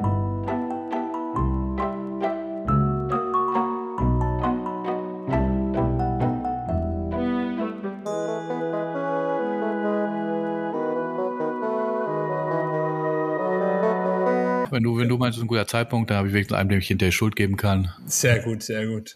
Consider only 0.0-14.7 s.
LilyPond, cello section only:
\new Staff \with { instrumentName = "Cello section" } { \clef bass \time 3/4 \key e \minor \tempo 4 = 135 g,4 r2 | c4 r2 | cis4 r2 | b,4 r2 |
c4 b,4 b,4 | e,4 r2 | \key e \major r2. | r2. |
r2. | r2. | \key b \phrygian r2. | }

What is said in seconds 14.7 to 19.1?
Wenn du, wenn du meinst, es ist ein guter Zeitpunkt, dann habe ich wirklich einen, dem ich hinterher Schuld geben kann. Sehr gut, sehr gut.